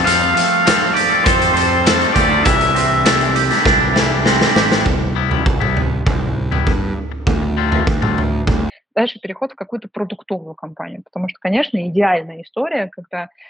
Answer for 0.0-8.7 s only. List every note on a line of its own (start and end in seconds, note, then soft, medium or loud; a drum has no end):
0.00 0.65 C4 medium
0.05 0.32 F2 loud
0.05 1.54 F3 medium
0.05 0.64 F3 medium
0.05 0.66 G3 medium
0.05 0.67 C4 medium
0.05 0.67 F4 loud
0.05 0.67 A4 loud
0.05 0.34 F5 loud
0.05 closed hi-hat loud
0.35 1.85 A3 medium
0.35 0.94 F5 loud
0.35 closed hi-hat medium
0.65 1.10 F3 medium
0.65 0.95 G3 medium
0.65 1.25 C4 medium
0.65 0.82 C4 loud
0.65 0.80 F4 medium
0.65 0.79 A4 loud
0.65 snare loud
0.65 closed hi-hat loud
0.80 0.95 C4 medium
0.80 0.95 F4 medium
0.80 0.95 A4 medium
0.94 2.15 G4 medium
0.94 1.26 D5 medium
0.94 muted clean electric guitar stroke soft
0.94 closed hi-hat medium
1.10 1.25 C4 medium
1.10 1.25 F4 medium
1.10 1.26 A4 medium
1.24 2.03 F2 loud
1.24 1.54 G3 medium
1.24 2.75 C4 medium
1.24 1.42 C4 medium
1.24 1.40 F4 medium
1.24 1.38 A4 medium
1.24 1.53 C5 medium
1.24 kick loud
1.24 closed hi-hat loud
1.39 1.55 C4 medium
1.39 1.55 F4 medium
1.39 1.56 A4 medium
1.39 closed hi-hat medium
1.54 2.45 F3 medium
1.54 1.85 G3 medium
1.54 1.85 C4 medium
1.54 1.85 F4 medium
1.54 1.86 A4 medium
1.54 2.11 C5 medium
1.54 closed hi-hat medium
1.84 2.30 F3 medium
1.84 2.14 G3 loud
1.84 2.46 A3 medium
1.84 2.02 C4 loud
1.84 2.00 F4 loud
1.84 1.98 A4 medium
1.84 snare loud
1.84 closed hi-hat loud
2.00 2.15 C4 medium
2.00 2.16 F4 medium
2.00 2.16 A4 medium
2.00 closed hi-hat soft
2.14 2.42 D2 medium
2.14 2.45 G3 medium
2.14 2.32 C4 medium
2.14 2.30 F4 medium
2.14 3.35 G4 medium
2.14 2.28 A4 medium
2.14 2.44 D5 medium
2.14 kick medium
2.14 closed hi-hat medium
2.30 2.45 C4 medium
2.30 2.44 F4 medium
2.30 2.43 A4 medium
2.44 3.49 C2 medium
2.44 3.03 C3 medium
2.44 3.04 E3 medium
2.44 3.94 E3 medium
2.44 3.05 G3 medium
2.44 3.06 D4 medium
2.44 3.06 E4 medium
2.44 4.22 E5 medium
2.44 kick loud
2.44 closed hi-hat loud
2.61 closed hi-hat medium
2.75 4.24 C4 medium
2.75 closed hi-hat medium
3.05 3.50 C3 medium
3.05 3.34 E3 medium
3.05 3.21 G3 loud
3.05 3.64 D4 medium
3.05 3.20 D4 loud
3.05 3.18 E4 loud
3.05 snare loud
3.05 closed hi-hat loud
3.19 3.34 G3 medium
3.19 3.35 D4 medium
3.19 3.35 E4 medium
3.19 closed hi-hat soft
3.35 4.54 G4 medium
3.35 muted clean electric guitar stroke soft
3.35 closed hi-hat medium
3.50 3.64 G3 medium
3.50 3.65 D4 medium
3.50 3.65 E4 medium
3.50 snare soft
3.50 closed hi-hat soft
3.64 4.43 C2 medium
3.64 3.92 E3 medium
3.64 3.81 G3 medium
3.64 4.86 D4 medium
3.64 3.79 D4 medium
3.64 3.78 E4 medium
3.64 kick loud
3.64 snare medium
3.79 3.94 G3 medium
3.79 3.94 D4 medium
3.79 3.95 E4 medium
3.93 4.24 E3 medium
3.93 4.86 E3 medium
3.93 4.24 G3 medium
3.93 4.25 D4 medium
3.93 4.26 E4 medium
3.93 snare medium
4.24 4.70 C3 loud
4.24 4.53 E3 loud
4.24 4.41 G3 loud
4.24 4.86 C4 medium
4.24 4.39 D4 medium
4.24 4.38 E4 medium
4.24 snare medium
4.39 4.54 G3 medium
4.39 4.55 D4 medium
4.39 4.56 E4 medium
4.39 snare medium
4.54 4.82 A1 medium
4.54 4.83 E3 medium
4.54 4.71 G3 medium
4.54 4.70 D4 medium
4.54 4.68 E4 medium
4.54 4.86 G4 medium
4.54 snare loud
4.69 4.85 G3 medium
4.69 4.84 D4 medium
4.69 4.84 E4 medium
4.69 snare loud
4.86 5.38 C2 medium
4.86 kick medium
4.86 floor tom medium
5.01 muted clean electric guitar stroke soft
5.15 5.31 C3 medium
5.15 5.30 G3 medium
5.15 5.30 B3 medium
5.15 5.29 E4 medium
5.31 5.45 C3 medium
5.31 5.45 G3 medium
5.31 5.45 B3 medium
5.31 5.46 E4 medium
5.31 floor tom medium
5.46 5.98 C2 medium
5.46 kick loud
5.60 5.81 C3 soft
5.60 5.81 G3 medium
5.60 5.81 B3 medium
5.60 5.80 E4 medium
5.60 mid tom medium
5.77 floor tom medium
6.06 6.58 C2 medium
6.06 muted clean electric guitar stroke soft
6.06 kick medium
6.06 floor tom medium
6.06 mid tom medium
6.51 6.72 C3 medium
6.51 6.72 G3 medium
6.51 6.71 B3 medium
6.51 6.71 E4 medium
6.51 floor tom medium
6.67 6.93 G2 medium
6.67 kick medium
7.12 muted clean electric guitar stroke soft
7.27 7.79 D2 medium
7.27 kick medium
7.27 floor tom medium
7.42 muted clean electric guitar stroke soft
7.57 7.72 D3 medium
7.57 7.71 A3 medium
7.57 7.71 C4 medium
7.57 7.70 F4 medium
7.72 7.86 D3 medium
7.72 7.86 A3 medium
7.72 7.86 C4 medium
7.72 7.86 F4 medium
7.72 floor tom medium
7.87 8.39 D2 medium
7.87 muted clean electric guitar stroke soft
7.87 kick loud
8.02 8.22 D3 medium
8.02 8.22 A3 medium
8.02 8.22 C4 medium
8.02 8.22 F4 medium
8.02 mid tom medium
8.18 floor tom medium
8.47 8.70 D2 medium
8.47 muted clean electric guitar stroke soft
8.47 kick medium
8.47 floor tom medium
8.47 mid tom medium